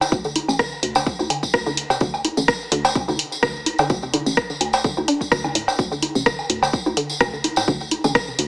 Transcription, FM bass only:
0.12 D2
0.48 A1
0.83 D2
1.19 D2
1.54 D2
2.01 D2
2.37 A1
2.72 D2
3.08 D2
3.43 D2
3.90 D2
4.26 A1
4.61 D2
4.97 D2
5.32 D2
5.79 D2
6.15 A1
6.50 D2
6.86 D2
7.21 D2
7.68 D2
8.04 A1
8.39 D2

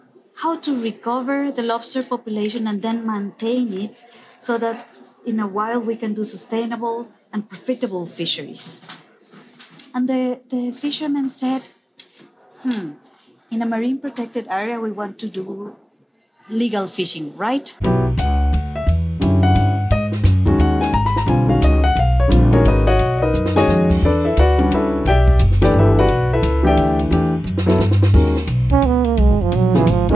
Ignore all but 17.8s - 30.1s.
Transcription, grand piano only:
17.83 F#3 B3 E4 G4
18.19 F#5
18.76 E5
19.20 D3 C#4 E4 G4
19.43 F#5
19.92 D#5
20.46 D#3 G#3 C#4 F#4
20.61 F#5
20.81 G#5
20.94 A#5
21.06 B5
21.17 A#5
21.27 D3 G3 C4 F4 G#5
21.47 D#3 G#3 C#4 F#4 F5
21.64 D#5
21.84 F#5
21.99 F5
22.20 C#5
22.28 D3 G3 C4 F4
22.52 D#3 G#3 C#4 F#4 G#4 A#4 C#5
22.68 D#4 A#4 B4 D#5
22.87 F#4 C#5 D#5 F#5
23.17 D5
23.22 D#4 A#4 B4 D#5
23.56 D#3 G#3 C#4 F#4 G#4 C#5 D#5 G#5
24.05 D4 A4 B4 D5
24.25 E4 A4 B4 E5
24.39 F#4 B4 D5 F#5
24.58 G3 C#4 D4 F#4
24.74 E4 A4 B4 E5
25.08 G4 D5 E5 G5
25.62 E3 A3 D4 G4 A4 B4 D5
25.79 E4 A4 B4 E5
25.99 F#4 B4 D5 F#5
26.33 E4 A4 B4 E5
26.63 E3 A3 D4 G4 G5
26.67 G4 D5 E5
27.11 E3 A3 D4 G4
27.66 F#3 B3 E4 A4
28.14 D#3 G#3 C#4 F#4 A#4
29.74 C#3 F#3 B3 F4 G#4
30.09 D#3 G#3 C#4 F#4 A#4

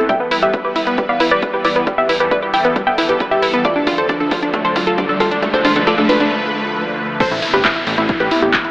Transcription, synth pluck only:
0.09 E5 G5
0.20 B4
0.32 B4
0.43 G4 E5
0.54 B4
0.65 B4
0.87 B4
0.98 B4
1.09 D5 F5
1.20 B4
1.31 B4 D5
1.43 B4
1.54 B4
1.65 B4 D5
1.76 B4
1.87 B4
1.98 G4 E5
2.09 B4
2.20 B4
2.31 B4 D5
2.43 B4
2.54 E5 G5
2.65 B4
2.76 B4
2.87 E5 G5
2.98 B4
3.09 B4
3.20 B4
3.31 G4 E5
3.42 B4
3.54 B4
3.65 F4 D5
3.76 D4
3.87 D4
3.98 A4 C5
4.09 D4
4.20 D4
4.42 D4
4.54 D4
4.65 A4 C5
4.76 D4
4.87 F4 A4
4.98 D4
5.09 D4
5.20 F4 A4
5.31 D4
5.43 D4
5.54 A4 C5
5.65 D4
5.76 D4
5.87 F4 A4
5.98 D4
6.09 D4 B4
6.20 D4
7.20 A4 C5
7.31 E4
7.43 E4
7.54 G4 B4
7.65 E4
7.76 E4
7.98 E4
8.09 E4
8.20 G4 B4
8.31 E4
8.43 E4 G4
8.54 E4
8.65 E4

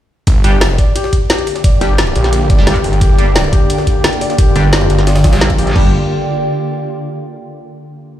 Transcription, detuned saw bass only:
0.27 G1
1.81 G1
2.16 A#1
2.84 G1
3.01 G1
4.56 G1
4.90 G1
5.76 G1

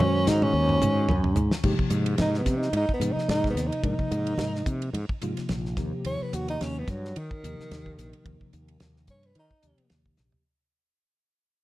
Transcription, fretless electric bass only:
0.00 F#2
0.27 G#2
0.53 D#2
0.81 G#2
1.09 F#2
1.36 G#2
1.52 muted fretless electric bass stroke
1.64 G#2
1.91 G#2
2.19 G#2
2.46 C3
2.73 G#2
3.00 G#2
3.16 muted fretless electric bass stroke
3.29 G#2
3.55 D#2
3.83 G#2
4.11 G#2
4.38 G#2
4.66 C3
4.94 G#2
5.09 muted fretless electric bass stroke
5.23 G#2
5.38 muted fretless electric bass stroke
5.50 A#1
5.77 D#2
6.05 D#2
6.22 muted fretless electric bass stroke
6.33 D#2
6.61 D#2
6.88 G2
7.16 D#3
7.44 D#2
7.71 D#2
7.98 A#1
8.25 D#2
8.41 muted fretless electric bass stroke
8.53 D#2
8.81 D#2
9.08 G2
9.36 D#3
9.63 D#2
9.78 muted fretless electric bass stroke
9.91 D#2
10.19 A#1

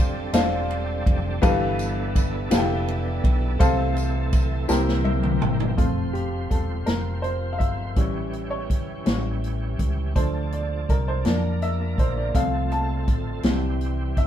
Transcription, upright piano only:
Already playing: D4 F4 A4 C5 F5
0.33 D4 F4 A4 C5 F5
1.42 G2 E3 G4 A4 B4 F5
2.50 E4 G4 A4 B4 F5
2.58 G5
3.59 C3 A4 C5 F5
4.68 C3 E4 G4 A#4 C5 G5
5.04 E5
5.42 G5
5.77 F3 A3 C4 F4
6.13 G4
6.50 A4
6.86 A#4
7.22 C5
7.53 F5
7.58 E5
7.96 E3 G3 C#4
8.50 C#5
9.05 E3 G3 C#4
10.15 F3 A3 D4 C5
10.53 D5
10.90 A#4
11.08 C5
11.25 F3 A#3 D4 D5
11.62 E5
11.99 C5
12.17 D5
12.34 F3 A3 C4 F5
12.72 A5
13.44 E3 G3 C4
14.18 E5

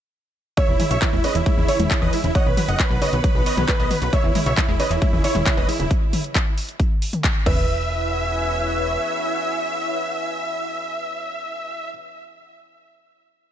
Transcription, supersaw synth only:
0.57 C#5 E5
0.68 E4
0.80 E4
0.91 C#5 E5
1.02 E4
1.13 E4
1.24 B4 D#5
1.35 E4
1.46 E4
1.57 E4
1.68 E4 C#5
1.80 E4
1.91 E4
2.02 B4 D#5
2.13 E4
2.24 E4
2.35 D#5 F#5
2.47 B4
2.57 B4
2.68 D#5 F#5
2.80 B4
2.91 B4
3.02 B4 D#5
3.13 B4
3.24 B4
3.35 B4
3.46 B4 D#5
3.58 B4
3.69 B4
3.80 B4 D#5
3.91 B4
4.02 B4
4.13 C#5 E5
4.24 E4
4.35 E4
4.46 C#5 E5
4.57 E4
4.69 E4
4.80 B4 D#5
4.91 E4
5.02 E4
5.13 E4
5.24 E4 C#5
5.35 E4
5.46 E4
5.57 B4 D#5
5.68 E4
5.80 E4
7.46 E5

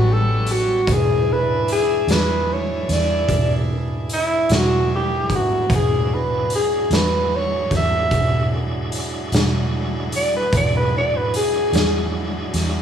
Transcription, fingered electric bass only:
Already playing: A1
0.87 E1
2.07 E2
2.89 E2
3.28 E1
4.50 E1
5.69 E1
6.90 E2
7.71 E2
8.11 E1
9.32 E1
10.53 E1
11.73 E2
12.54 E2

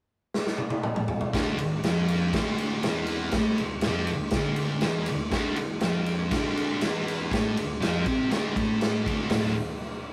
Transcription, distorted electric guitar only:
1.33 D2 D3
1.58 muted distorted electric guitar stroke
1.84 F2 F3
2.35 D2 D3
2.85 E2 E3
3.35 A2 A3
3.61 D2
3.87 F2 F3
4.12 D2
4.35 D2 D3
4.83 E2 E3
5.09 D2
5.32 D2 D3
5.58 muted distorted electric guitar stroke
5.82 F2 F3
6.31 D2 D3
6.82 E2 E3
7.32 A2 A3
7.57 D2
7.80 F2 F3
8.07 C3 C4
8.31 D2 D3
8.56 A2 A3
9.06 D2 D3
9.32 D2 A2 D3

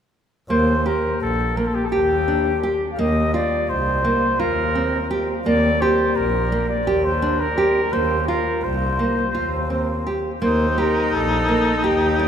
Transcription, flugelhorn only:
0.50 C5
0.86 A#4
1.22 A4
1.57 A#4
1.67 A4
1.75 G4
1.84 A4
1.92 G4
2.92 F5
2.99 D#5
3.34 D5
3.69 C5
4.40 A#4
5.46 D5
5.81 C5
6.16 A#4
6.69 D5
7.04 C5
7.40 A#4
7.93 C5
8.28 A#4
8.64 C5
10.43 C5
10.79 A#4
11.14 A4
11.85 G4

